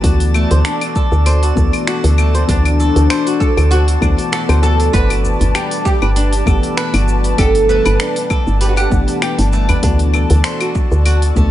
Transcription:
Already playing: synth texture D4 D5, analog synth pad D5
0.02 fm bass D2, felt piano B2 E3 A3 D4 F#4, nylon-string guitar F#4, analog synth pad F#4 A4 A5, kick, open hi-hat, shaker
0.20 open hi-hat
0.34 nylon-string guitar A3, claves, shaker
0.51 fm bass D2, nylon-string guitar C5, open hi-hat, shaker
0.65 nylon-string guitar D4, finger snap, open hi-hat, shaker
0.81 open hi-hat, claves, shaker
0.96 nylon-string guitar A4, kick, shaker
1.12 fm bass D2, shaker
1.26 nylon-string guitar C5, open hi-hat, claves, shaker
1.43 nylon-string guitar F#4, open hi-hat, shaker
1.55 fm bass D2, felt piano B2 E3 A3 D4 A4, kick, shaker
1.73 open hi-hat, claves, shaker
1.87 nylon-string guitar F#4, finger snap, open hi-hat, shaker
2.04 fm bass D2, open hi-hat
2.18 nylon-string guitar A3, claves, shaker
2.35 nylon-string guitar C5, open hi-hat, shaker
2.46 fm bass D2, felt piano B2 E3 A3 D4, nylon-string guitar D4, oud D4, analog synth pad C5, kick, open hi-hat, shaker
2.50 felt piano F#4
2.65 open hi-hat, claves
2.80 nylon-string guitar A4, shaker
2.96 fm bass D2, open hi-hat, shaker
3.10 nylon-string guitar C5, finger snap, open hi-hat, claves, shaker
3.27 nylon-string guitar F#4, open hi-hat, shaker
3.40 oud A4, kick, shaker
3.57 fm bass D2, open hi-hat, claves, shaker
3.71 oud F#4, nylon-string guitar F#4, open hi-hat, shaker
3.88 open hi-hat, shaker
4.00 fm bass D2, felt piano B2 E3 A3 D4 F#4, nylon-string guitar D4, kick, claves, shaker
4.18 open hi-hat, shaker
4.32 oud F#4, nylon-string guitar A4, finger snap, open hi-hat, shaker
4.48 fm bass D2, felt piano B2 E3 A3 D4 F#4, nylon-string guitar C5, open hi-hat, claves
4.63 oud A4, nylon-string guitar A4, shaker
4.79 nylon-string guitar D4, open hi-hat, shaker
4.91 fm bass G1, felt piano B2 E3 A3 D4, analog synth pad G3 B4 D5, oud B4, nylon-string guitar B4, kick, open hi-hat, shaker
4.95 felt piano F#5
5.10 nylon-string guitar F#4, open hi-hat, claves
5.24 djembe tone, shaker
5.41 fm bass G1, open hi-hat, djembe bass, shaker
5.55 nylon-string guitar G4, finger snap, open hi-hat, claves, shaker
5.71 open hi-hat, shaker
5.85 nylon-string guitar A3, oud G4, kick, djembe slap, shaker
6.02 fm bass G1, nylon-string guitar B4, claves, shaker
6.16 nylon-string guitar D4, open hi-hat, shaker
6.33 open hi-hat, shaker
6.45 fm bass G1, felt piano B2 E3 A3 D4 F#5, nylon-string guitar A4, kick, djembe bass, claves, shaker
6.63 open hi-hat, djembe slap, djembe tone, shaker
6.77 nylon-string guitar B4, finger snap, open hi-hat, shaker
6.94 fm bass G1, nylon-string guitar F#4, open hi-hat, claves
7.08 shaker
7.24 open hi-hat, djembe slap, shaker
7.36 fm bass G1, felt piano B2 E3 A3 D4, nylon-string guitar G4, oud A4, kick, open hi-hat, claves, shaker
7.40 felt piano F#5
7.55 open hi-hat
7.69 nylon-string guitar A3, oud B4, djembe tone, shaker
7.85 fm bass G1, nylon-string guitar B4, open hi-hat, claves, shaker
8.00 nylon-string guitar D4, finger snap, open hi-hat, shaker
8.16 open hi-hat, shaker
8.30 nylon-string guitar A4, kick, djembe slap, claves, shaker
8.47 fm bass G1, shaker
8.61 oud G4, nylon-string guitar B4, open hi-hat, shaker
8.69 oud F#4
8.76 oud G4, nylon-string guitar F#5, open hi-hat, claves, shaker
8.90 fm bass G1, felt piano B2 E3 A3 D4 F#5, kick, shaker
9.08 open hi-hat, djembe slap, shaker
9.22 nylon-string guitar G4, finger snap, open hi-hat, claves, shaker
9.39 fm bass G1, open hi-hat
9.53 nylon-string guitar A3, djembe slap, shaker
9.69 nylon-string guitar B4, open hi-hat, djembe bass, claves, shaker
9.81 fm bass D2, felt piano B2 E3 A3 D4 F#4, nylon-string guitar D4, analog synth pad F#4 A4, kick, open hi-hat, shaker
9.99 open hi-hat
10.14 nylon-string guitar A4, djembe tone, claves, shaker
10.30 fm bass D2, open hi-hat, djembe bass, shaker
10.44 nylon-string guitar C5, finger snap, open hi-hat, shaker
10.61 nylon-string guitar F#4, open hi-hat, claves, shaker
10.75 kick, djembe slap, shaker
10.91 fm bass D2, shaker
11.06 nylon-string guitar F#4, open hi-hat, claves, shaker
11.22 open hi-hat, shaker
11.35 fm bass D2, felt piano B2 E3 A3 D4, nylon-string guitar A3, kick, djembe bass, shaker
11.39 felt piano A4

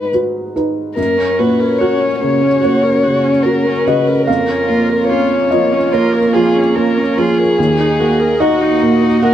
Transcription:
Already playing: felt piano G#2 D#4 F#4 B4
0.14 felt piano F#4 B4
0.56 felt piano D#4 B4
0.96 felt piano F#2, viola A#3, analog synth pad C#4 F#4 C#5, violin A#4
1.17 viola C#4
1.39 felt piano A#2, viola F#4, violin B4
1.59 viola A#4
1.79 felt piano F#4 A#4, viola F#4, violin C#5
2.00 viola C#4
2.20 felt piano C#3, viola A#3, violin C#5
2.41 viola C#4
2.62 felt piano A#3 C#5, viola F#4
2.83 viola A#4
3.03 felt piano C#3, viola F#4
3.23 viola C#4
3.43 viola A#3, felt piano F#4, violin A#4
3.66 viola C#4
3.85 felt piano C#3 D#5, viola F#4, violin B4
4.07 viola A#4
4.27 felt piano F2 F5, viola A#3, analog synth pad A#3 F4 C#5, violin A#4
4.49 viola C#4
4.69 felt piano A#3, viola F4
4.89 viola A#4
5.08 felt piano C#4, viola F4, violin C#5
5.31 viola C#4
5.51 felt piano F3 D#5, viola A#3
5.73 viola C#4
5.93 felt piano A#3 C#5, viola F4, violin A#4
6.14 viola A#4
6.33 felt piano F3, viola F4, violin G#4
6.55 viola C#4
6.75 viola A#3, felt piano C#4, violin A#4
6.97 viola C#4
7.17 felt piano F3, viola F4, violin G#4
7.38 viola A#4
7.58 felt piano D#2, analog synth pad A#3 D#4 D#5, viola A#3
7.80 viola D#4
8.00 felt piano A#3, viola F#4
8.20 viola A#4
8.40 felt piano D#4 D#5, violin F#4, viola F#4
8.61 viola D#4
8.82 felt piano A#2, viola A#3
9.01 viola D#4
9.22 felt piano A#3 F#5, viola F#4, violin A#4

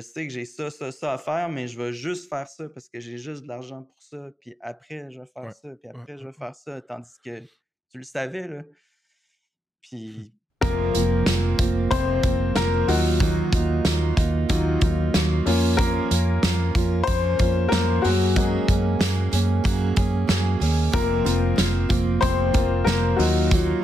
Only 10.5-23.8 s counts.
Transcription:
10.61 fingered electric bass F1, steel-string acoustic guitar F2 C3 F3 A#3 C4 F4, upright piano A#3 C4 F4 A#4, kick, closed hi-hat
10.94 fingered electric bass F1, steel-string acoustic guitar F3 A#3 C4 F4, closed hi-hat
11.26 fingered electric bass F1, steel-string acoustic guitar F3 A#3 C4 F4, snare, closed hi-hat
11.59 fingered electric bass F1, steel-string acoustic guitar F3 A#3 C4 F4, kick, closed hi-hat
11.91 fingered electric bass F1, steel-string acoustic guitar F2 C3 C4 F4, upright piano C4 C5, kick, closed hi-hat
12.23 fingered electric bass F1, steel-string acoustic guitar F3 A#3 C4 F4, kick, closed hi-hat
12.56 fingered electric bass F1, steel-string acoustic guitar F3 A#3 C4 F4, upright piano A#3 A#4, snare, closed hi-hat
12.87 fingered electric bass D#2, upright piano F#3 D#4 F4 F#4, steel-string acoustic guitar D#4 F4, open hi-hat
12.92 steel-string acoustic guitar A#3
13.20 steel-string acoustic guitar D#3 F#3 A#3 D#4 F4, kick, closed hi-hat
13.52 fingered electric bass D#2, steel-string acoustic guitar A#3 D#4 F4, kick, closed hi-hat
13.85 fingered electric bass D#2, steel-string acoustic guitar F#3 A#3 D#4 F4, snare, closed hi-hat
14.17 fingered electric bass D#2, steel-string acoustic guitar A#3 D#4 F4, kick, closed hi-hat
14.49 fingered electric bass D#2, steel-string acoustic guitar D#3 F#3 A#3 D#4 F4, upright piano F#3 D#4 F4, kick, closed hi-hat
14.81 fingered electric bass D#2, steel-string acoustic guitar A#3 D#4 F4, kick, closed hi-hat
15.14 fingered electric bass D#2, steel-string acoustic guitar F#3 A#3 D#4 F4, snare, closed hi-hat
15.46 fingered electric bass F2, upright piano A#3 C#4 F4, steel-string acoustic guitar A#3 C#4 F4, open hi-hat
15.77 steel-string acoustic guitar F3 A#3 C#4, upright piano A#3 A#4, kick, closed hi-hat
15.81 steel-string acoustic guitar F4
16.11 fingered electric bass F2, steel-string acoustic guitar A#3 C#4 F4, closed hi-hat
16.43 fingered electric bass F2, steel-string acoustic guitar F3 A#3 C#4 F4, snare, closed hi-hat
16.75 fingered electric bass F2, steel-string acoustic guitar A#3 C#4 F4, kick, closed hi-hat
17.04 fingered electric bass F2, upright piano C5, closed hi-hat
17.08 steel-string acoustic guitar F3 A#3 C#4 F4, kick
17.39 fingered electric bass F2, steel-string acoustic guitar A#3 C#4 F4, kick, closed hi-hat
17.69 fingered electric bass F2, steel-string acoustic guitar F3, upright piano A#3 A#4, snare, closed hi-hat
17.73 steel-string acoustic guitar A#3 C#4 F4
18.02 fingered electric bass F#2, upright piano F#3 F#4, steel-string acoustic guitar C#4 G#4, open hi-hat
18.07 steel-string acoustic guitar A#3
18.36 steel-string acoustic guitar F#3 A#3 C#4 G#4, upright piano G#3 A#3 F#4, kick, closed hi-hat
18.68 fingered electric bass F#2, steel-string acoustic guitar A#3 C#4 G#4, kick, closed hi-hat
18.99 fingered electric bass F#2, steel-string acoustic guitar F#3 A#3 C#4 G#4, snare, closed hi-hat
19.31 fingered electric bass F#2, steel-string acoustic guitar A#3 C#4 G#4, closed hi-hat
19.64 fingered electric bass F#2, steel-string acoustic guitar F#3 A#3 C#4 G#4, kick, closed hi-hat
19.96 fingered electric bass F#2, steel-string acoustic guitar A#3 C#4 G#4, kick, closed hi-hat
20.28 fingered electric bass F#2, steel-string acoustic guitar F#3 A#3 C#4 G#4, snare, closed hi-hat
20.60 fingered electric bass D#2, steel-string acoustic guitar A#3 C#4 G#4, open hi-hat
20.92 fingered electric bass F1, steel-string acoustic guitar F2 C3 F3 A#3 C4 F4, upright piano A#3 A#4, kick, closed hi-hat
21.25 fingered electric bass F1, steel-string acoustic guitar F3 A#3 C4 F4, upright piano A#3 C4 F4, closed hi-hat
21.56 fingered electric bass F1, steel-string acoustic guitar F3 A#3 C4 F4, snare, closed hi-hat
21.89 fingered electric bass F1, steel-string acoustic guitar F3 A#3 C4 F4, kick, closed hi-hat
22.21 fingered electric bass F1, steel-string acoustic guitar F2 C3 F3 A#3 C4 F4, upright piano C4 C5, kick, closed hi-hat
22.53 fingered electric bass F1, steel-string acoustic guitar F3 A#3 C4 F4, upright piano A#3 C4 F4, kick, closed hi-hat
22.84 fingered electric bass F1, steel-string acoustic guitar F3 A#3 C4, upright piano A#3 A#4, snare, closed hi-hat
22.89 steel-string acoustic guitar F4
23.16 fingered electric bass D#2, upright piano F#3 D#4 F4 F#4, steel-string acoustic guitar F4, open hi-hat
23.21 steel-string acoustic guitar A#3 D#4
23.51 steel-string acoustic guitar D#3 F#3 A#3 D#4 F4, kick, closed hi-hat

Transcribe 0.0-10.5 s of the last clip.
sais que j'ai ça, ça, ça à faire, mais je vais juste faire ça parce que j'ai juste de l'argent pour ça. Puis après, je vais faire ça. Puis après, je vais faire ça. Tandis que tu le savais, là. Puis